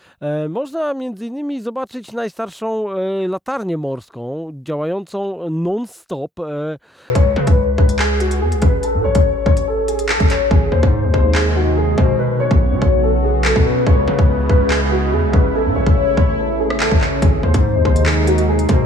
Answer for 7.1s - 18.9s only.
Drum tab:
HH |x--x---x--xx-xx-|x--x---x--xx-xx-|----------------|----------------|
CP |--------x-------|------------x-x-|--------x-------|------------x---|
SD |----------------|----------------|----------------|----------------|
BD |o--o--o-------o-|---o--o------o--|o--o--o-------o-|---o--o------o--|

HH |----------------|----------------|x--x---x--xx-xx-|
CP |--------x-------|------------x-x-|--------x-------|
SD |----------------|-----------r----|----------------|
BD |o--o--o-------o-|---o--o------o--|o--o--o-------o-|